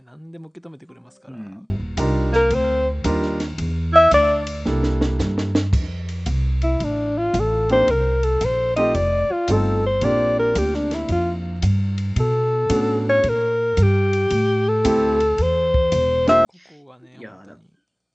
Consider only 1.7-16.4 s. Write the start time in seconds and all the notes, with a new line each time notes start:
1.79 D#1
1.97 C2 G3 D4 D#4 F4 A#4, kick, hi-hat pedal, ride
2.33 A#3 A#4, snare
2.50 D2 C4, kick, ride
2.54 C5
3.04 D#2 G3 D4 D#4 F4 A#4, kick, hi-hat pedal, ride
3.23 snare
3.40 snare, ride
3.58 E2, kick, ride
3.93 E4 E5
4.11 D2 D4 D5, kick, hi-hat pedal, ride
4.47 ride
4.66 C2 G3 A#3 D4 E4 A4, snare
4.83 snare
5.01 snare
5.19 G2, snare, hi-hat pedal
5.38 snare
5.55 snare
5.73 F2, kick, crash
6.09 ride
6.26 C2, kick, hi-hat pedal, ride
6.62 E4, ride
6.80 A1, kick, ride
6.84 D4
7.18 F4
7.34 A1, kick, hi-hat pedal, ride
7.40 A4
7.69 A#3 C4 D4 D#4 G4 C5, ride
7.87 C2 A#4, kick, ride
8.23 A4, ride
8.41 A#1, kick, hi-hat pedal, ride
8.45 C5
8.76 A3 C4 D#4 F4 G4 D#5, ride
8.95 F1 D5, kick, ride
9.30 F4, muted upright bass stroke
9.48 G1 A3 C4 D#4 F4 A4, kick, hi-hat pedal, ride
9.52 A4
9.86 C5
10.01 A#1 A#3 C4 D4 F4 G4 D5, kick, ride
10.39 A#4
10.55 D2 G4, kick, hi-hat pedal, ride
10.74 D4, snare
10.91 E4, snare, ride
11.08 F2 F4, kick, ride
11.62 G2, kick, hi-hat pedal, ride
11.98 ride
12.16 B2 A4, kick, ride
12.69 A2 B3 C#4 D4 F#4 A4, kick, hi-hat pedal, ride
13.09 C#5
13.24 A#2, kick, ride
13.29 A#4
13.77 G2, kick, hi-hat pedal, ride
13.83 G4
14.13 ride
14.30 A2, kick, ride
14.69 A4
14.84 D2 A3 C4 E4 G4 A4, kick, hi-hat pedal, ride
15.20 ride
15.38 E2, kick, ride
15.42 C5
15.74 kick
15.92 E1, kick, hi-hat pedal, ride
16.27 A#3 D4 F4 G4 C5 E5, snare, ride